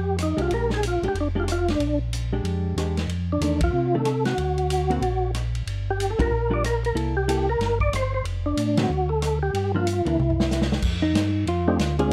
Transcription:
Already playing: F2 G4
0.18 cross-stick, hi-hat pedal, ride
0.23 D#4
0.37 C2 G#3 D4 G4, ride
0.42 F4
0.50 A#1 A#4, ride
0.70 snare
0.74 G#4
0.83 hi-hat pedal, ride
0.87 F4
1.02 A#1 G#3 D4 G4, ride
1.08 G4
1.14 F1, ride
1.21 D4
1.35 G#3 D4 G4
1.40 F4
1.48 cross-stick, hi-hat pedal, ride
1.52 F4
1.68 D4, snare, ride
1.79 A#1, ride
2.13 hi-hat pedal, ride
2.33 G#3 D4 G4
2.44 F2, ride
2.76 E2 G#3 D4 G4, cross-stick, hi-hat pedal, ride
2.97 snare, ride
3.07 F2, ride
3.32 D4
3.40 E2 D#3 A3 D4, hi-hat pedal, ride
3.61 F4, kick, ride
3.73 C3
3.94 D#3 A3 D4 A4
4.05 cross-stick, hi-hat pedal, ride
4.25 F#4, snare, ride
4.37 D2, ride
4.58 ride
4.70 hi-hat pedal, ride
4.90 D3 A#3 C4 F#4, ride
5.01 A#1, ride
5.34 cross-stick, hi-hat pedal, ride
5.55 ride
5.66 G1, ride
5.90 G4
6.00 hi-hat pedal, ride
6.10 A4
6.19 G1 G3 D4 F4 A#4, kick, ride
6.31 A#1
6.50 G3 D4 F4 A#4 D5
6.64 A#4, cross-stick, hi-hat pedal, ride
6.84 A#4, ride
6.94 C2 A#3 E4 A4, ride
7.17 G4
7.28 A#3 E4 A4, hi-hat pedal, ride
7.50 A#4
7.59 G1, snare, ride
7.80 D5, kick
7.92 G1 C5, cross-stick, hi-hat pedal, ride
8.14 C5
8.24 F1, ride
8.46 D4
8.57 A2, hi-hat pedal, ride
8.77 D3 F#3 C4 D#4 F#4, snare, ride
8.89 D2
9.09 A4
9.22 cross-stick, hi-hat pedal, ride
9.43 G4
9.54 G2, ride
9.75 F3 A#3 D4 F4
9.87 hi-hat pedal, ride
10.05 D2 E3 A#3 D4 E4, ride
10.18 C2, mid tom
10.30 floor tom
10.40 snare
10.51 snare, hi-hat pedal
10.62 snare
10.72 snare
10.82 F2, kick, crash
11.02 D#4
11.13 G2, snare, hi-hat pedal, ride
11.47 F2 F4, ride
11.68 A3 C4 D4 D#4 G4
11.79 D2, snare, hi-hat pedal, ride
11.99 G#3 C4 D4 F4 G#4, ride

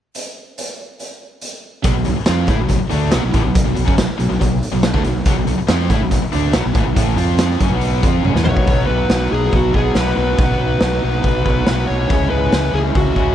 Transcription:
0.15 closed hi-hat
0.58 closed hi-hat
0.99 closed hi-hat
1.41 closed hi-hat
1.83 B1 B2 F#3, kick, closed hi-hat
1.95 B1 B2 F#3
2.05 B1 B2 F#3, closed hi-hat
2.16 muted distorted electric guitar stroke, muted overdriven electric guitar stroke, muted fingered electric bass stroke
2.26 F2 F3 C4 F4, snare, closed hi-hat
2.47 A2 A3 E4, kick, closed hi-hat
2.58 B1 B2 F#3
2.69 B1 B2 F#3, kick, closed hi-hat
2.79 muted distorted electric guitar stroke, muted overdriven electric guitar stroke, muted fingered electric bass stroke
2.90 D2 D3 A3 D4, closed hi-hat
3.11 B1 B2 F#3, snare, closed hi-hat
3.22 B1 B2 F#3
3.31 A1 A2 E3, kick, closed hi-hat
3.43 B1 B2 F#3
3.55 kick, closed hi-hat
3.65 B1 B2 F#3
3.76 B1 B2 F#3, closed hi-hat
3.86 F#2 F#3 C#4, kick
3.98 B1 B2 F#3, snare, closed hi-hat
4.07 muted distorted electric guitar stroke, muted overdriven electric guitar stroke, muted fingered electric bass stroke
4.19 B1 B2 F#3, closed hi-hat
4.29 B1 B2 F#3
4.41 B1 B2 F#3, kick, closed hi-hat
4.63 closed hi-hat
4.73 B1 B2 F#3
4.83 snare, closed hi-hat
4.93 D2 D3 A3, kick
5.04 B1 B2 F#3, closed hi-hat
5.25 B1 B2 F#3, kick, closed hi-hat
5.35 B1 B2 F#3
5.46 B1 B2, closed hi-hat
5.50 F#3
5.58 muted distorted electric guitar stroke, muted fingered electric bass stroke, muted overdriven electric guitar stroke
5.68 F2 F3 C4 F4, snare, closed hi-hat
5.90 A2 A3 E4, kick, closed hi-hat
6.00 B1 B2 F#3
6.11 B1 B2 F#3, kick, closed hi-hat
6.22 muted distorted electric guitar stroke, muted overdriven electric guitar stroke, muted fingered electric bass stroke
6.32 D2 D3 A3 D4, closed hi-hat
6.53 B1 B2 F#3, snare, closed hi-hat
6.64 B1 B2 F#3
6.73 A1 A2 E3, kick, closed hi-hat
6.85 B1 B2 F#3
6.95 A1 A2 E3 A3, kick, closed hi-hat
7.16 F2 F3 C4 F4, closed hi-hat
7.38 snare, closed hi-hat
7.59 F#2 F#3 C#4, kick, closed hi-hat
7.68 B1 B2 F#3 B3
7.81 closed hi-hat
8.02 F2 F3 C4 F4, kick, closed hi-hat
8.23 F#2 F#3 C#4, high tom
8.34 E2 E3 B3, snare
8.44 B1 B2 F#3 B3 C#5, mid tom
8.57 kick
8.66 B1 B2 F#3 B3 D#4 F#4, kick, open hi-hat
8.86 B1 B3 D#4 F#4 B4
9.09 B1 B2 F#3 B3 D#4 F#4, snare, open hi-hat
9.32 B1 G#4
9.52 B1, kick, open hi-hat
9.56 F#4
9.73 B1 B2 F#3 B3 D#4 F#4 G#4, kick
9.94 B1 B2 F#3 B3 D#4 F#4 B4, snare, open hi-hat
10.16 B1 B3 D#4 F#4 B4
10.37 B1 B2 F#3 B3 D#4 F#4, kick, open hi-hat
10.59 B1 B3 D#4 F#4
10.80 B1 B2 F#3 B3 D#4 F#4, snare, open hi-hat
11.04 B1
11.23 B1, kick, open hi-hat
11.43 B1 B2 F#3 B3 D#4 F#4, kick
11.64 B1 B2 F#3 B3 D#4 F#4, snare, open hi-hat
11.68 F#3
11.86 B3 D#4 F#4 C#5
11.90 B1
12.07 C#2 C#3 E3 G#3 C#4 E4, kick, open hi-hat
12.29 C#2 G#3 C#4 E4 B4
12.52 C#2 C#3 E3 G#3 C#4 E4, snare, open hi-hat
12.73 C#2 G#4
12.95 C#2 F#4, kick, open hi-hat
13.13 C#2 C#3 G#3 C#4 E4, kick

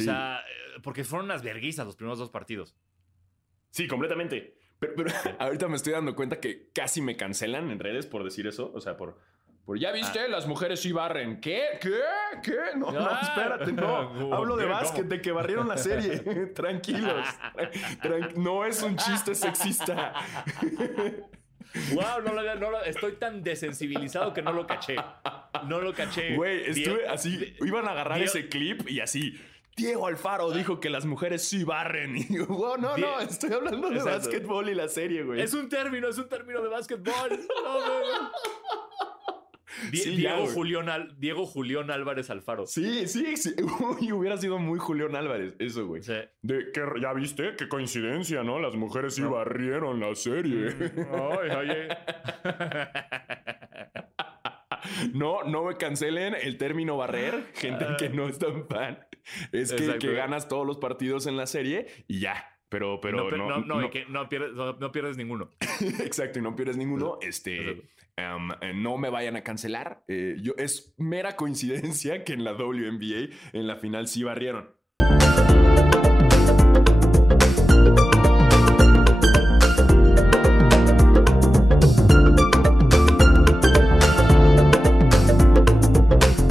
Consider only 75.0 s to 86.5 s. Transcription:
Already playing: D3 F3 A3 C4 D4 F4 A4 G6, impact
75.10 D2
75.21 A4 C5 F6, clap, open hi-hat, shaker
75.37 A1 A4 C5, high bongo, shaker
75.49 D2 C4 D4 F4 A4, kick, low conga, shaker
75.77 A#4 D5, shaker
75.92 C4 D4 F4 A4 C5, finger snap, cross-stick, low bongo, shaker
76.04 A4 D5, kick, high bongo, shaker
76.20 mid tom
76.31 G1 C4 D4 F4 A4 C5, clap, open hi-hat, low conga, shaker
76.46 A#4 D5, shaker
76.59 C4 D4 F4 A4, kick, shaker
76.75 A4 C5, high bongo, low bongo
76.86 A1 F4 A4, finger snap, cross-stick, shaker
77.02 C4 D4 F4 A4, low bongo, shaker
77.14 kick, high bongo, low conga, shaker
77.30 C2 A4 C5
77.41 A4 C5, finger snap, cross-stick, clap, open hi-hat, shaker
77.57 F1, high bongo, shaker
77.69 A#1 D3 F3 A#3 D4 F4 A#4 F6, kick, low conga, shaker
77.86 G4 A#4
77.97 A4 C5 D6, shaker
78.12 A1 A#3 D4 F4 A#4, finger snap, cross-stick, low bongo, shaker
78.24 A#4 D5, kick, high bongo, shaker
78.40 mid tom
78.51 A#1 A#3 D4 F4 A4 C5 D6, clap, open hi-hat, low conga, shaker
78.67 finger snap, cross-stick, shaker
78.79 A#1 A#3 D4 F4 A4 C5 F6, kick, shaker
78.95 high bongo, low bongo
79.07 G4 A#4, finger snap, cross-stick, shaker
79.22 A1 A#3 D4 F4 A4 G6, low bongo, shaker
79.34 A#4 D5, finger snap, kick, cross-stick, high bongo, low conga, shaker
79.50 A#1
79.62 A4 C5 F6, clap, open hi-hat, shaker
79.77 C2 A4 C5, high bongo, shaker
79.89 F1 D#3 G3 A#3 D#4 F4 G4 A#4, kick, low conga, shaker
80.17 A#4 D5, shaker
80.32 A#3 D#4 F4 G4 A4 C5, finger snap, cross-stick, low bongo, shaker
80.44 G4 C5, kick, high bongo, shaker
80.60 mid tom
80.71 A#1 A#3 D#4 F4 G4 C5 D#5, finger snap, cross-stick, clap, low bongo, low conga, shaker
80.87 A#4 D5, shaker
80.99 A#3 D#4 F4 G4, kick, shaker
81.15 A4 C5, high bongo, low bongo
81.27 C2 G4 A#4, finger snap, cross-stick, shaker
81.42 A#3 D#4 F4 G4, low bongo, shaker
81.54 kick, high tom, high bongo, low conga, shaker
81.70 D2 A4 C5
81.82 G4 A#4, mid tom, open hi-hat, shaker
81.97 A1, floor tom, high bongo, shaker
82.09 D2 D3 F3 C4 D4 F4 A4 F6, kick, low conga, shaker
82.26 F4 A4
82.37 A4 C5 D6, shaker
82.53 C2 C4 D4 F4 A4, finger snap, cross-stick, low bongo, shaker
82.65 A4 D5, kick, high bongo, shaker
82.80 mid tom
82.91 D2 C4 D4 F4 A4 C5 D6, clap, open hi-hat, low conga, shaker
83.07 finger snap, cross-stick, shaker
83.19 D2 F3 A3 C4 D4 F4 A4 C5 F6, kick, shaker
83.36 high bongo, low bongo
83.47 F4 A4, finger snap, cross-stick, shaker
83.62 C2 C4 D4 D#4 F4 G4 A4 G6, low bongo, shaker
83.74 A4 D5, finger snap, kick, cross-stick, high bongo, low conga, shaker
83.91 D2
84.02 A4 C5 F6, clap, open hi-hat, shaker
84.18 A1 A4 C5, high bongo, shaker
84.30 D2 C4 D4 F4 A4, kick, low conga, shaker
84.57 A#4 D5, shaker
84.73 C4 D4 F4 A4 C5, finger snap, cross-stick, low bongo, shaker
84.85 A4 D5, kick, high bongo, shaker
85.01 mid tom
85.11 G1 C4 D4 F4 A4 C5, clap, open hi-hat, low conga, shaker
85.27 A#4 D5, shaker
85.40 C4 D4 F4 A4, kick, shaker
85.56 A4 C5, high bongo, low bongo
85.67 A1 F4 A4, finger snap, cross-stick, shaker
85.83 C4 D4 F4 A4, low bongo, shaker
85.95 kick, high bongo, low conga, shaker
86.11 C2 A4 C5
86.22 A4 C5, finger snap, cross-stick, clap, open hi-hat, shaker
86.38 F1, high bongo, shaker

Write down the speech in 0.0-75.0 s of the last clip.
O sea, eh, porque fueron unas verguizas los primeros dos partidos. Sí, completamente. Pero, pero ahorita me estoy dando cuenta que casi me cancelan en redes por decir eso. O sea, por. Por ya viste, las mujeres sí barren. ¿Qué? ¿Qué? ¿Qué? No, no, Ah. espérate, no. Hablo de básquet, de que barrieron la serie. Tranquilos. Tran- no es un chiste sexista. Wow, no lo, no lo- estoy tan desensibilizado que no lo caché. No lo caché. Güey, estuve así. Iban a agarrar ese clip y así. Diego Alfaro dijo que las mujeres sí barren. Y yo, wow, no, no, estoy hablando de Exacto. básquetbol y la serie, güey. Es un término, es un término de básquetbol. No, no, no. Die- Sí, ya, Diego, güey. Julián Al- Diego Julián Álvarez Alfaro. Sí, sí, sí. Uy, hubiera sido muy Julián Álvarez, eso, güey. Sí. De que ya viste, qué coincidencia, ¿no? Las mujeres sí barrieron la serie. Ay, oye. no, no me cancelen el término barrer, gente que no es tan fan. es que ganas todos los partidos en la serie y ya. Pero, pero no, no, no, no, no- y que no pierdes, no- pierdes ninguno. Exacto, y no pierdes ninguno. Este, um, eh, no me vayan a cancelar. Eh, yo, es mera coincidencia que en la WNBA, en la final, sí barrieron.